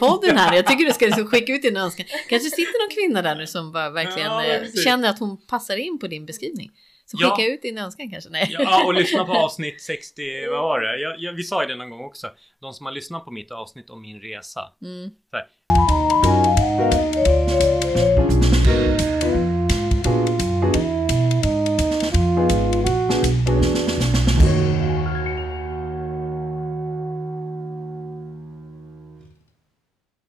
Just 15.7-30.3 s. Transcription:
Already playing: F2 F4
15.75 B5, kick, ride
15.88 D#2 D#4 A#5, kick, ride
16.10 B5, ride
16.22 F#2 C#4 F4 F#4 A#4 G#5, kick, hi-hat pedal, ride
16.44 F5, ride
16.55 G#2 D#4, kick, ride
16.61 F#5
16.78 B3 D#4 F#4 A#4 F5
16.91 D#2 D#5, kick, hi-hat pedal, ride
17.13 C#5, ride
17.25 D2 F4, kick, ride
17.30 D5
17.47 snare
17.51 C#5
17.60 C#2, kick, hi-hat pedal, ride
17.64 D5
17.82 C5, ride
17.95 A#1, kick, snare
18.00 C#5
18.17 C#4 D4 F4 G#4, kick
18.29 B1, hi-hat pedal
18.41 snare
18.52 snare
18.64 G#1 B3 D#4 F#4 A#4, kick, crash
18.86 kick
18.99 D#2, kick, hi-hat pedal, ride
19.21 B3 D#4 F4 B4, ride
19.33 F2 F4, kick
19.69 G#2, kick, snare, hi-hat pedal, ride
19.91 kick, ride
20.04 A#2 B3 D4 F4 F#4 G#4, kick, ride
20.27 ride
20.39 F#2, kick, hi-hat pedal, ride
20.62 B3 D4 F#4 G#4
20.73 E2 E4, kick, ride
21.09 B2, kick, hi-hat pedal, ride
21.31 ride
21.42 G#2 D#4, kick, ride
21.66 ride
21.78 D#2, kick, hi-hat pedal, ride
21.91 snare
22.00 snare, ride
22.11 F2 F4, kick, ride
22.37 B3 D#4 F4 G#4
22.49 G#1, kick, hi-hat pedal, ride
22.73 ride
22.84 A#1 F#4, kick, ride
23.09 B3 D4 F#4 G#4, snare
23.22 B1, kick, hi-hat pedal, ride
23.46 B3 D4 F#4 G#4, ride
23.53 C#4
23.59 E2 D4, snare
23.74 snare
23.88 snare
23.98 B1, snare, hi-hat pedal
24.14 snare
24.27 snare
24.34 D#2 D#3
24.39 D#2 D#4 F#4, kick, floor tom, crash
24.46 C#5
24.81 F5
24.88 G#5
24.97 C#6
25.06 F6
25.15 G#6
25.26 C#7
25.37 F7

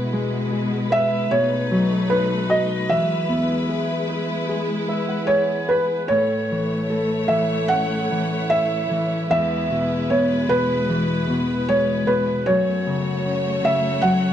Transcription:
Already playing: B2 G#3 B3 E4 B4
0.13 G#3
0.52 G#4
0.90 B4 E5
1.31 B2 A3 D#4 C#5
1.71 F#3
2.10 D#4 B4
2.49 F#4 D#5
2.89 E3 G#3 E4 E5
3.29 B3
3.69 G#4
4.08 B4
4.49 G#4
4.88 B4 E5
5.08 F#5
5.27 G#4 C#5 G#5
5.69 B4 B5
6.07 A2 A3 E4 C#5
6.51 E3
6.90 A4
7.28 E3 E5
7.68 C#4 F#5
8.11 E3
8.50 E4 E5
8.90 E3
9.30 E2 G#3 B4 E5
9.70 B2
10.10 B3 C#5
10.49 B2 B4
10.89 E3
11.29 B2
11.69 G#3 C#5
12.07 B2 B4
12.46 F#2 A3 F#4 C#5
12.86 C#3
13.25 C#4
13.64 C#3 E5
14.02 F#3 F#5

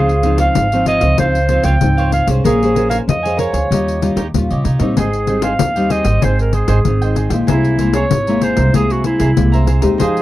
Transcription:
Already playing: C#2 C#3 F3 C4 D#4 F4 G#4 C5 C#5 F5
0.09 pandeiro
0.23 F3 C4 D#4 F4 C5 C#5 F5, pandeiro
0.38 F4 C5 C#5 F5, pandeiro
0.55 G#1 G#2, pandeiro
0.72 F3 C4 D#4 C5 C#5 F5, pandeiro
0.86 F4 C5 C#5 D#5 F5, pandeiro
1.00 C#2 C5 C#5 F5, pandeiro
1.18 C#2 C#3 F3 C4 D#4 F4 C5 F5, pandeiro
1.35 pandeiro
1.49 F3 C4 D#4 F4 C5 C#5 F5, pandeiro
1.63 C#2 F4 C5 C#5 F5 G5, pandeiro
1.81 C#2 G#2 F3 C4 D#4, pandeiro
1.97 C5 C#5 F5, pandeiro
2.12 F4 C5 C#5 F5, pandeiro
2.27 C2 C#4 G#4 C5 C#5 F5, pandeiro
2.44 A#1 A#3 G#4 A#4 C#5 F5 G#5, pandeiro
2.63 C#4 G#4 C5, pandeiro
2.75 C#4 G#4 A#4 C5 C#5 F5 G#5, pandeiro
2.89 A#4 C#5 F5 G#5, pandeiro
3.08 F2 F3 D#5, pandeiro
3.23 C#4 G#4 C5 C#5 F5 G#5, pandeiro
3.37 A#4 C#5 F5 G#5, pandeiro
3.52 D2 C#5 F5 G#5, pandeiro
3.71 D#2 D#3 G3 C#4 D#4 F4 G4 C#5 D#5, pandeiro
3.88 pandeiro
4.01 G3 C#4 D#4 F4 G4 C#5 D#5, pandeiro
4.16 D#2 D#4 G4 C#5 D#5, pandeiro
4.34 D#2 A#2 G3 C#4 F4, pandeiro
4.50 C#3 G4 C#5 D#5, pandeiro
4.64 C3 D#4 G4 C#5 D#5, pandeiro
4.79 A#2 G3 C4 D#4 G4 C#5 D#5, pandeiro
4.97 G#1 G#2 G#4 C5 D#5 G5, pandeiro
5.13 pandeiro
5.27 G3 C4 D#4 G#4 C5 D#5 G5, pandeiro
5.42 G#4 C5 D#5 F5 G5, pandeiro
5.59 D#2 D#3, pandeiro
5.76 G3 C4 D#4 C5 D#5 G5, pandeiro
5.90 G#4 C5 D#5 G5, pandeiro
6.05 G#1 C5 D#5 G5, pandeiro
6.21 G#1 G#2 C4 D#4 G#4 C5 D#5 G5, pandeiro
6.39 A#4, pandeiro
6.53 G#4 C5 D#5 G5, pandeiro
6.68 G#1 G#4 C5 D#5 G5, pandeiro
6.85 G#1 D#3 C4 D#4, pandeiro
7.02 C5 D#5 G5, pandeiro
7.15 G#4 C5 D#5 G5, pandeiro
7.30 A#1 G#3 A#3 E4 C5 D#5 G5, pandeiro
7.47 C2 C3 E4 G#4 C5 E5 A#5, pandeiro
7.65 pandeiro
7.79 G#3 A#3 E4 G#4 C5 E5 A#5, pandeiro
7.93 G#4 C5 C#5 E5 A#5, pandeiro
8.11 G#1 C3, pandeiro
8.27 G#3 A#3 E4 C5 E5 A#5, pandeiro
8.41 G#4 C5 E5 A#5, pandeiro
8.57 C2 C5 E5 A#5, pandeiro
8.74 C2 C3 G#3 A#3 E4 G#4 C5 E5 A#5, pandeiro
8.90 F#4, pandeiro
9.04 E4 G#4 C5 E5 A#5, pandeiro
9.20 C2 G#4 C5 E5 A#5, pandeiro
9.37 C2 C3 G#3 A#3 E4, pandeiro
9.52 C5 E5 A#5, pandeiro
9.67 G#4 C5 E5 A#5, pandeiro
9.81 D#2 G#3 D#4 G4 C5 E5 A#5, pandeiro
9.98 F2 F3 D#4 G#4 C5 F5, pandeiro
10.17 pandeiro

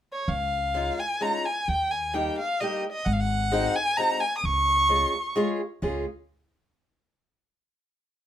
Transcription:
0.12 C#5
0.28 C#2 F5
0.74 G#3 C#4 D#4 F4
0.99 G#5
1.21 G#3 C#4 D#4 F4 A#5
1.45 G#5
1.68 D#2 G5
1.91 G#5
2.13 G3 A#3 D#4 G4 G5
2.38 F5
2.60 G3 A#3 D#4 G4 D#5
2.92 D#5
3.05 G#1 F#5
3.13 F5
3.20 F#5
3.51 G#3 C4 D#4 F#4
3.76 G#5
3.97 G#3 C4 D#4 F#4 A#5
4.20 G#5
4.37 D#6
4.44 C#2 C#6
4.89 G#3 C#4 F4 G#4
5.36 G#3 C#4 F4 G#4
5.82 C#2 G#3 C#4 F4 G#4

